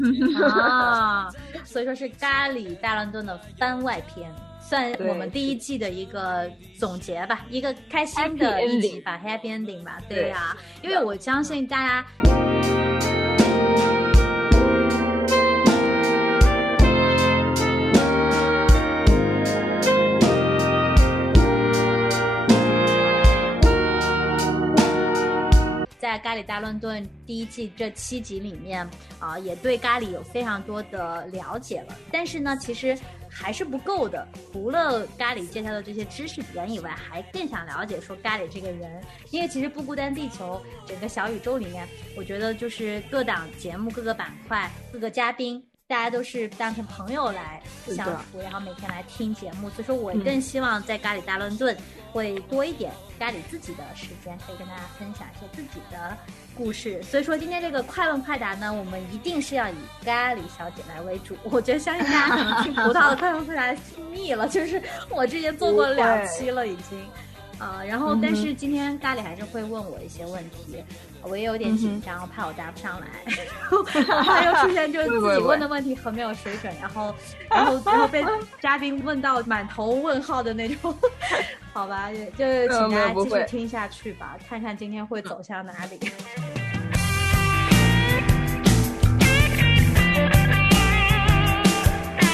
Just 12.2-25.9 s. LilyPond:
<<
  \new Staff \with { instrumentName = "Saxophone section" } { \time 6/8 \key f \mixolydian \tempo 4. = 53 << { g'4 a'8 bes'4 bes'8~ | bes'8 r8 c''8 bes'4 d''8 | c''4 a'8 bes'4 bes'8~ | bes'8 r8 c''8 ees''4 c''8 |
bes'4 bes'8 c''4. | bes'4 r8 bes'4 r8 | } \\ { <bes ees'>4. <ees' g'>4 g'8~ | g'4 r8 g'4. | <ees' a'>4. <des' g'>4 <ees' f'>8~ | <ees' f'>4 r8 <g' bes'>4. |
<d' g'>4. <f' aes'>4. | <ees' ges'>4. <ees' ges'>4. | } >> }
  \new Staff \with { instrumentName = "Upright piano" } { \time 6/8 \key f \mixolydian <bes ees' f' g' c''>4. <a bes ees' f' g' c''>4. | <bes c' e' g' ces'' c''>4. <bes c' e' g' a''>4. | <a c' ees' f' c''>4. <bes des' ees' g' des''>4. | <aes bes c' ees' f' bes'>4. <g c' ees' f' a' bes'>4. |
<g bes d' f' bes'>4. <aes bes d' f' bes'>4. | <ees' f' ges' bes'>4. <ees' ges' a''>4. | }
  \new Staff \with { instrumentName = "Upright piano" } { \clef bass \time 6/8 \key f \mixolydian <f,, f,>2. | <e, e>2. | <f,, f,>4. <ees, ees>4. | <aes,, aes,>4. <f,, f,>4. |
<bes,, bes,>4. <bes,, bes,>4. | <ees, ees>2. | }
  \new Staff \with { instrumentName = "Tonewheel organ" } { \time 6/8 \key f \mixolydian <f bes ees' g'>2. | <e bes c' ges' g'>2. | <ees a c' f'>4. <ees bes des' g'>4. | <f bes c' aes'>4. <f bes ees' f' g'>4. |
<f bes d' g'>4. <f bes d' aes'>4. | <ees ges bes f' ges'>2. | }
  \new DrumStaff \with { instrumentName = "Drums" } \drummode { \time 6/8 <hh bd>8 hh8 hh8 <hh sn>8 <hh sn>8 <hh bd>8 | <hh bd>8 hh8 hh8 <hh sn>8 hh8 <hh bd>8 | <hh bd>8 hh8 hh8 <hh sn>8 <hh sn>8 <hh bd>8 | <hh bd>8 hh8 hh8 <hh sn>8 hh8 <hh bd>8 |
<hh bd>8 hh8 hh8 <hh sn>8 hh8 <hh bd>8 | <hh bd>8 hh8 hh8 <hh sn>8 hh8 <hh bd>8 | }
>>